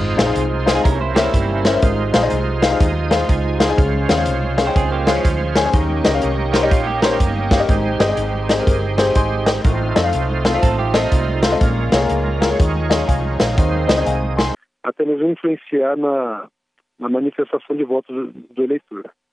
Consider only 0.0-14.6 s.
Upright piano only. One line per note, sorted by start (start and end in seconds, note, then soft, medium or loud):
0.00 0.63 G#2 medium
0.17 0.24 D#4 medium
0.17 0.24 G#4 medium
0.17 0.24 C5 medium
0.17 0.24 F5 medium
0.25 0.40 D#4 medium
0.25 0.40 G#4 medium
0.25 0.41 C5 medium
0.25 0.41 F5 medium
0.66 0.72 D#4 medium
0.66 0.73 G#4 medium
0.66 0.73 C5 medium
0.66 0.73 F5 medium
0.74 0.84 D#4 medium
0.74 0.84 G#4 medium
0.74 0.85 C5 medium
0.74 0.85 F5 medium
0.84 1.61 C3 medium
1.15 1.27 C#4 medium
1.15 1.28 A#4 medium
1.15 1.28 C5 medium
1.15 1.28 E5 medium
1.64 1.71 C#4 medium
1.64 1.71 A#4 medium
1.64 1.71 C5 medium
1.64 1.71 E5 medium
1.73 1.82 C#4 medium
1.73 1.83 A#4 medium
1.73 1.83 C5 medium
1.73 1.83 E5 medium
1.83 2.59 G#2 medium
2.13 2.19 D#4 medium
2.13 2.19 G#4 medium
2.13 2.20 C5 medium
2.13 2.20 F5 medium
2.22 2.36 D#4 medium
2.22 2.36 G#4 medium
2.22 2.36 C5 medium
2.22 2.37 D#5 medium
2.61 2.68 D#4 medium
2.61 2.68 G#4 medium
2.61 2.68 C5 medium
2.61 2.69 F5 medium
2.70 2.85 D#4 medium
2.70 2.85 G#4 medium
2.70 2.85 C5 medium
2.70 2.85 F5 medium
3.10 3.22 D#4 medium
3.10 3.23 G#4 medium
3.10 3.23 C5 medium
3.10 3.23 F5 medium
3.59 3.65 D#4 medium
3.59 3.66 G#4 medium
3.59 3.66 C5 medium
3.59 3.66 F5 medium
3.68 3.78 D#4 medium
3.68 3.78 G#4 medium
3.68 3.78 C5 medium
3.68 3.78 G#5 medium
3.77 4.54 C#3 medium
4.08 4.14 C#4 medium
4.08 4.15 G#4 medium
4.08 4.15 C5 medium
4.08 4.15 F5 medium
4.17 4.31 C#4 medium
4.17 4.31 G#4 medium
4.17 4.32 C5 medium
4.17 4.32 F5 medium
4.57 4.63 C#4 medium
4.57 4.63 G#4 medium
4.57 4.64 C5 medium
4.57 4.64 F5 medium
4.66 4.80 C#4 medium
4.66 4.80 G#4 medium
4.66 4.81 C5 medium
4.66 4.81 G5 medium
5.07 5.18 C#4 medium
5.07 5.19 G#4 medium
5.07 5.19 C5 medium
5.07 5.19 F5 medium
5.55 5.61 C#4 medium
5.55 5.61 G#4 medium
5.55 5.62 C5 medium
5.55 5.62 G#5 medium
5.64 5.73 C#4 medium
5.64 5.73 G#4 medium
5.64 5.73 C5 medium
5.64 5.74 G#5 medium
5.73 6.50 D#3 medium
6.04 6.10 C#4 medium
6.04 6.10 G4 medium
6.04 6.11 A#4 medium
6.04 6.11 D#5 medium
6.13 6.27 C#4 medium
6.13 6.27 G4 medium
6.13 6.27 A#4 medium
6.13 6.28 F5 medium
6.53 6.59 C#4 medium
6.53 6.59 G4 medium
6.53 6.60 A#4 medium
6.53 6.60 C5 medium
6.62 6.76 C#4 medium
6.62 6.76 G4 medium
6.62 6.76 A#4 medium
6.62 6.76 D#5 medium
7.02 7.14 C#4 medium
7.02 7.14 G4 medium
7.02 7.14 A#4 medium
7.02 7.14 C5 medium
7.51 7.57 C#4 medium
7.51 7.57 G4 medium
7.51 7.57 A#4 medium
7.51 7.58 F5 medium
7.59 7.68 C#4 medium
7.59 7.68 G4 medium
7.59 7.68 A#4 medium
7.59 7.69 D#5 medium
7.69 8.45 G#2 medium
8.00 8.06 C4 medium
8.00 8.06 G4 medium
8.00 8.06 G#4 medium
8.00 8.06 D#5 medium
8.08 8.22 C4 medium
8.08 8.22 G4 medium
8.08 8.22 G#4 medium
8.08 8.23 D#5 medium
8.49 8.55 C4 medium
8.49 8.55 G4 medium
8.49 8.55 G#4 medium
8.49 8.55 D#5 medium
8.58 8.72 C4 medium
8.58 8.72 G4 medium
8.58 8.72 G#4 medium
8.58 8.72 A#4 medium
8.97 9.09 C4 medium
8.97 9.09 G4 medium
8.97 9.10 G#4 medium
8.97 9.10 C5 medium
9.16 9.46 G#5 medium
9.16 9.46 C6 medium
9.46 9.94 D#5 soft
9.46 9.93 G5 medium
9.64 10.41 A2 medium
9.95 10.01 C4 medium
9.95 10.02 F4 medium
9.95 10.02 A4 medium
9.95 10.02 D#5 medium
10.03 10.18 C4 medium
10.03 10.18 F4 medium
10.03 10.18 A4 medium
10.03 10.18 F5 medium
10.45 10.51 C4 medium
10.45 10.51 F4 medium
10.45 10.51 A4 medium
10.45 10.51 C5 medium
10.54 10.68 C4 medium
10.54 10.68 F4 medium
10.54 10.68 A4 medium
10.54 10.68 F5 medium
10.93 11.05 C4 medium
10.93 11.05 F4 medium
10.93 11.06 A4 medium
10.93 11.06 D#5 medium
11.42 11.49 C4 medium
11.42 11.49 F4 medium
11.42 11.49 A4 medium
11.42 11.49 C5 medium
11.51 11.61 C4 medium
11.51 11.61 F4 medium
11.51 11.61 A4 medium
11.51 11.61 D#5 medium
11.61 12.38 A#2 medium
11.92 11.98 A#3 medium
11.92 11.98 F4 medium
11.92 11.99 G#4 medium
11.92 11.99 C#5 medium
12.01 12.15 A#3 medium
12.01 12.15 F4 medium
12.01 12.15 G#4 medium
12.01 12.16 C#5 medium
12.40 12.47 A#3 medium
12.40 12.47 F4 medium
12.40 12.48 G#4 medium
12.40 12.48 A#4 medium
12.49 12.59 A#3 medium
12.49 12.59 G#4 medium
12.49 12.59 C#5 medium
12.59 13.36 D#3 medium
12.89 13.02 C#4 medium
12.89 13.02 F4 medium
12.89 13.02 G#4 medium
12.89 13.02 D#5 medium
13.07 13.38 F5 medium
13.07 13.38 G#5 medium
13.40 13.87 C#5 soft
13.40 13.87 F5 medium
13.57 14.34 D#3 medium
13.87 13.94 C4 medium
13.87 13.94 D#4 medium
13.87 13.94 G#4 medium
13.87 13.95 D#5 medium
13.96 14.11 C4 medium
13.96 14.11 D#4 medium
13.96 14.11 G#4 medium
13.96 14.12 D#5 medium
14.06 14.37 F5 medium
14.06 14.36 G#5 medium
14.37 14.55 G#5 soft
14.37 14.55 C6 medium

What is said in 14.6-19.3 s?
até mesmo influenciar na, na manifestação de voto do, do eleitor.